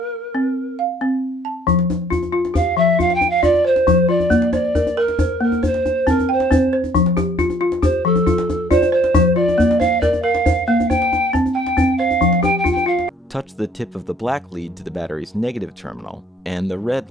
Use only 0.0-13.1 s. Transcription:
0.00 0.13 A#4 medium
0.00 0.80 A#4 medium
0.00 0.13 E5 medium
0.00 0.35 F5 medium
0.35 0.79 C4 medium
0.79 1.45 F5 medium
1.01 1.45 C4 medium
1.45 1.89 A5 medium
1.67 2.11 F3 medium
1.67 djembe bass medium
1.79 djembe slap soft
1.90 djembe tone medium
2.01 djembe slap soft
2.10 2.31 F4 medium
2.10 djembe bass medium
2.23 djembe tone soft
2.33 2.77 F4 medium
2.45 djembe slap soft
2.54 3.21 G4 medium
2.54 2.78 F5 medium
2.54 djembe tone medium
2.54 djembe bass medium
2.77 3.21 F3 medium
2.77 3.01 E5 medium
2.99 3.42 F4 medium
2.99 3.16 F5 medium
2.99 djembe bass medium
3.10 djembe slap soft
3.14 3.31 G5 medium
3.21 djembe slap soft
3.21 djembe tone medium
3.29 3.45 F5 loud
3.43 3.87 F4 medium
3.43 4.09 D5 medium
3.43 3.67 D5 medium
3.43 djembe bass medium
3.54 djembe tone soft
3.65 4.31 C5 medium
3.65 4.10 C5 medium
3.76 djembe slap soft
3.87 4.31 F3 medium
3.87 djembe tone medium
3.87 djembe bass medium
4.08 4.53 F4 medium
4.08 4.52 D5 medium
4.08 djembe slap soft
4.20 djembe tone soft
4.30 4.75 A#3 medium
4.30 djembe bass medium
4.42 djembe slap soft
4.52 5.18 C5 medium
4.52 4.99 D5 medium
4.52 djembe tone medium
4.64 djembe slap soft
4.75 4.96 A#4 medium
4.75 djembe bass medium
4.87 djembe tone soft
4.97 5.41 A#4 medium
4.97 5.42 A#4 medium
5.08 djembe slap soft
5.19 5.62 C5 medium
5.19 djembe tone medium
5.19 djembe bass medium
5.41 5.63 A#3 medium
5.41 5.66 A#4 medium
5.52 djembe tone medium
5.63 6.29 C5 medium
5.63 6.10 C5 medium
5.63 djembe bass medium
5.74 djembe slap soft
5.86 djembe slap soft
5.86 djembe tone medium
6.07 6.50 C4 medium
6.07 6.30 A#4 medium
6.07 6.73 A5 medium
6.07 djembe bass medium
6.19 djembe tone medium
6.29 6.77 C5 medium
6.29 6.95 G5 medium
6.40 djembe slap medium
6.51 6.95 C4 medium
6.51 djembe tone medium
6.51 djembe bass medium
6.73 7.17 C5 medium
6.73 djembe slap soft
6.84 djembe tone soft
6.95 7.39 F3 medium
6.95 djembe bass medium
7.06 djembe slap soft
7.17 7.81 G4 medium
7.17 djembe tone medium
7.39 7.60 F4 medium
7.39 djembe bass medium
7.50 djembe tone soft
7.61 8.05 F4 medium
7.72 djembe slap soft
7.82 8.49 G4 medium
7.82 8.06 C5 medium
7.82 djembe tone medium
7.82 djembe bass medium
8.05 8.49 F3 medium
8.05 8.71 A4 medium
8.16 djembe tone medium
8.27 8.69 F4 medium
8.27 djembe bass medium
8.38 djembe slap medium
8.50 djembe slap soft
8.50 djembe tone medium
8.70 9.15 F4 medium
8.70 8.92 C5 medium
8.70 9.36 D5 medium
8.70 djembe bass medium
8.82 djembe tone medium
8.92 9.36 C5 medium
8.92 9.58 C5 medium
9.04 djembe slap soft
9.15 9.58 F3 medium
9.15 djembe tone medium
9.15 djembe bass medium
9.35 9.80 F4 medium
9.35 9.81 D5 medium
9.35 djembe slap soft
9.48 djembe tone medium
9.58 10.02 A#3 medium
9.58 djembe bass medium
9.71 djembe slap medium
9.79 10.44 C5 medium
9.79 10.02 F5 medium
9.79 djembe tone medium
10.00 10.22 A#4 medium
10.00 10.23 D5 medium
10.00 djembe slap soft
10.00 djembe bass medium
10.13 djembe tone medium
10.22 10.68 A#4 medium
10.22 10.65 F5 medium
10.22 djembe slap soft
10.35 djembe slap medium
10.45 10.89 C5 soft
10.45 djembe tone medium
10.45 djembe bass medium
10.66 10.90 A#3 medium
10.66 10.90 F5 medium
10.66 djembe slap soft
10.80 djembe slap soft
10.80 djembe tone medium
10.88 11.56 C5 medium
10.88 11.30 G5 loud
10.88 djembe bass medium
11.02 djembe slap soft
11.13 djembe slap soft
11.13 djembe tone medium
11.33 11.76 C4 medium
11.33 11.99 A5 medium
11.33 djembe slap soft
11.33 djembe bass medium
11.46 djembe tone soft
11.53 11.95 G5 medium
11.53 12.21 G5 medium
11.66 djembe slap soft
11.77 12.21 C4 medium
11.77 djembe tone medium
11.77 djembe bass medium
11.97 12.43 C5 medium
11.97 12.44 F5 medium
12.11 djembe tone soft
12.21 12.65 F3 medium
12.21 djembe bass medium
12.33 djembe slap soft
12.42 13.07 G4 medium
12.42 12.57 G5 loud
12.42 djembe tone medium
12.55 12.70 G5 medium
12.55 djembe slap soft
12.64 12.85 F4 medium
12.64 djembe bass medium
12.71 12.88 G5 medium
12.77 djembe tone soft
12.86 13.09 F4 medium
12.86 13.09 F5 medium
12.99 djembe slap soft

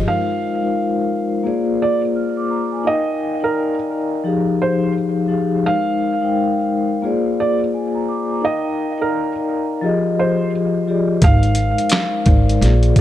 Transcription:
0.05 0.39 G#3 medium
0.05 0.39 D#4 medium
0.05 0.40 F4 medium
0.05 0.40 A#4 medium
0.05 0.40 C5 medium
0.05 1.42 F5 medium
0.62 1.45 G#3 medium
0.62 1.45 D#4 medium
0.62 1.44 F4 medium
0.62 1.46 A#4 medium
0.62 1.45 C5 medium
1.44 2.32 A#3 medium
1.44 2.32 F4 medium
1.44 2.32 G#4 medium
1.44 2.33 C5 medium
1.44 2.33 D5 medium
1.82 2.01 D5 medium
2.16 2.36 F6 soft
2.37 2.49 D6 medium
2.50 2.71 A#5 medium
2.72 3.05 G#5 medium
2.84 3.18 D#4 medium
2.84 3.18 A#4 medium
2.84 3.18 D#5 medium
2.84 3.39 D#5 medium
2.84 3.19 F5 medium
2.84 3.19 G5 medium
3.41 4.23 D#4 medium
3.41 4.24 A#4 medium
3.41 3.74 A#4 medium
3.41 4.25 D5 medium
3.41 4.25 F5 medium
3.41 4.26 A#5 medium
4.24 5.11 F3 medium
4.24 5.12 D#4 medium
4.24 5.12 G4 medium
4.24 5.12 G#4 medium
4.24 5.13 F5 medium
4.62 4.92 C5 medium
5.28 5.54 F3 medium
5.28 5.54 D#4 medium
5.28 5.54 G4 medium
5.28 5.55 G#4 medium
5.28 5.55 F5 medium
5.63 5.97 G#3 medium
5.63 5.97 D#4 medium
5.63 5.98 A#4 medium
5.63 5.98 C5 medium
5.63 7.01 F5 medium
6.21 7.03 G#3 medium
6.21 7.04 D#4 medium
6.21 7.04 A#4 medium
6.21 7.04 C5 medium
6.21 7.05 G5 medium
7.02 7.90 A#3 medium
7.02 7.90 F4 medium
7.02 7.91 G#4 medium
7.02 7.91 C5 medium
7.02 7.92 D5 medium
7.40 7.59 D5 medium
7.74 7.94 G#5 medium
7.95 8.07 A#5 medium
8.09 8.29 D6 medium
8.31 8.63 A#5 medium
8.41 8.75 D#4 medium
8.41 8.76 A#4 medium
8.41 8.76 D#5 medium
8.41 8.97 D#5 medium
8.41 8.77 F5 medium
8.41 8.77 G5 medium
8.99 9.82 D#4 medium
8.99 9.82 A#4 medium
8.99 9.32 A#4 medium
8.99 9.83 D5 medium
8.99 9.83 F5 medium
8.99 9.84 A#5 medium
9.81 10.69 F3 medium
9.81 10.69 F4 medium
9.81 10.70 G4 medium
9.81 10.70 G#4 medium
9.81 10.71 D#5 medium
10.19 10.50 C5 medium
10.87 11.12 F3 medium
10.87 11.12 F4 medium
10.87 11.13 G4 medium
10.87 11.13 G#4 medium
10.87 11.14 D5 medium
11.21 11.70 G#1 medium
11.21 11.88 G#3 medium
11.21 11.89 D#4 medium
11.21 11.89 A#4 medium
11.21 11.90 C5 medium
11.21 12.58 F5 medium
11.21 kick medium
11.21 closed hi-hat medium
11.43 closed hi-hat soft
11.55 closed hi-hat medium
11.78 closed hi-hat soft
11.89 snare loud
11.89 clap medium
11.89 closed hi-hat medium
12.25 12.56 G#1 medium
12.25 12.61 G#3 medium
12.25 12.61 D#4 medium
12.25 12.62 A#4 medium
12.25 12.62 C5 medium
12.25 12.63 D5 medium
12.25 kick medium
12.25 closed hi-hat medium
12.49 closed hi-hat soft
12.61 12.91 A#1 medium
12.61 13.00 A#3 medium
12.61 13.00 F4 medium
12.61 13.00 G#4 medium
12.61 13.00 C5 medium
12.61 13.00 D5 medium
12.61 snare soft
12.61 closed hi-hat medium
12.83 closed hi-hat soft
12.96 kick medium
12.96 closed hi-hat medium

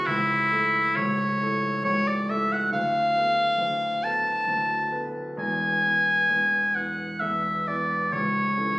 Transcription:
0.06 0.50 C#1 medium
0.06 0.50 C#2 medium
0.06 0.98 E4 loud
0.51 0.94 A3 medium
0.51 0.93 E4 medium
0.51 0.94 A4 medium
0.96 1.40 C#1 medium
0.96 1.40 C#2 medium
0.96 1.84 C#5 loud
1.41 1.82 A3 soft
1.41 1.81 E4 soft
1.41 1.82 A4 medium
1.84 2.27 C#1 medium
1.84 2.28 C#2 medium
1.84 2.09 C#5 loud
2.08 2.31 D5 medium
2.29 2.69 A3 medium
2.29 2.69 E4 medium
2.29 2.69 A4 medium
2.29 2.54 E5 medium
2.53 2.72 F#5 loud
2.72 3.14 D1 medium
2.72 3.14 D2 medium
2.72 4.06 F5 loud
3.16 3.55 A3 medium
3.16 3.56 B3 medium
3.16 3.56 B4 medium
3.58 4.01 D1 medium
3.58 4.02 D2 medium
4.03 4.44 A3 medium
4.03 4.45 B3 medium
4.03 4.45 B4 medium
4.03 5.11 A5 loud
4.47 4.92 D1 medium
4.47 4.92 D2 medium
4.91 5.34 A3 medium
4.91 5.34 B3 medium
4.91 5.34 B4 medium
5.37 5.82 E1 medium
5.37 5.82 E2 medium
5.37 6.77 G#5 loud
5.84 6.26 E3 medium
5.84 6.26 B3 soft
5.84 6.26 B4 medium
6.29 6.74 E1 medium
6.29 6.74 E2 medium
6.75 7.17 E3 soft
6.75 7.18 B3 soft
6.75 7.18 B4 medium
6.75 7.22 F#5 medium
7.20 7.66 E1 medium
7.20 7.66 E2 medium
7.20 7.69 E5 medium
7.67 8.09 E3 medium
7.67 8.10 B3 soft
7.67 8.10 B4 medium
7.67 8.15 D5 medium
8.12 8.56 C#1 medium
8.12 8.56 C#2 medium
8.12 8.79 C#5 medium
8.57 8.79 E3 soft
8.57 8.79 C#4 soft
8.57 8.79 A4 soft

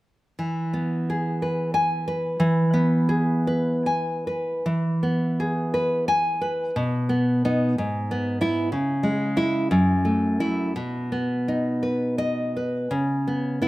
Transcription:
0.39 2.34 E3 medium
0.73 1.76 B3 soft
1.10 2.07 G#4 soft
1.42 1.74 B4 soft
1.74 2.25 G#5 medium
2.08 3.10 B4 medium
2.40 4.63 E3 medium
2.74 3.87 B3 medium
3.09 4.28 G#4 medium
3.47 4.26 B4 medium
3.86 4.67 G#5 medium
4.27 4.66 B4 soft
4.66 6.71 E3 medium
5.03 6.08 B3 soft
5.40 6.43 G#4 soft
5.74 6.08 B4 soft
6.08 6.62 G#5 medium
6.41 6.75 B4 medium
6.76 7.74 B2 medium
7.09 7.44 B3 medium
7.45 7.74 B3 medium
7.45 7.75 D#4 medium
7.78 8.70 G#2 medium
8.11 8.40 B3 medium
8.41 8.69 B3 medium
8.41 8.69 E4 medium
8.72 9.68 C#3 medium
9.03 9.35 G#3 medium
9.37 9.68 G#3 medium
9.37 9.68 E4 medium
9.71 10.73 F#2 medium
10.05 10.40 A3 medium
10.40 10.72 A3 soft
10.40 10.72 E4 medium
10.76 12.87 B2 medium
11.12 12.18 B3 soft
11.48 12.55 D#4 soft
11.83 12.18 B4 soft
12.18 12.76 D#5 medium
12.57 12.92 B4 soft
12.91 13.67 C#3 medium
13.27 13.60 B3 soft
13.62 13.67 B3 soft
13.62 13.67 E4 medium

